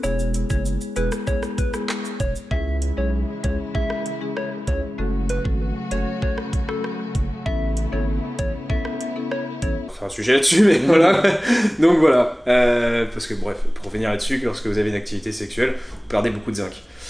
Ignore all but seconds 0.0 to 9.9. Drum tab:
HH |--x---x---x---x-|--x---x---x---x-|--x---x---x---x-|--x---x---x---x-|
SH |xxxxxxxxxxxxxxxx|----------------|----------------|----------------|
CP |------------x---|----------------|----------------|----------------|
SD |-------r-r-rr---|---------r--r---|---------r-rr---|---------r--r---|
BD |---o----o-o---o-|o-----o-o-----o-|---o----o-o---o-|o-----o-o-----o-|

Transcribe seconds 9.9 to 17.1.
faire un sujet là-dessus, mais voilà. Donc voilà, Euh, parce que bref, pour revenir là-dessus, lorsque vous avez une activité sexuelle, vous perdez beaucoup de zinc,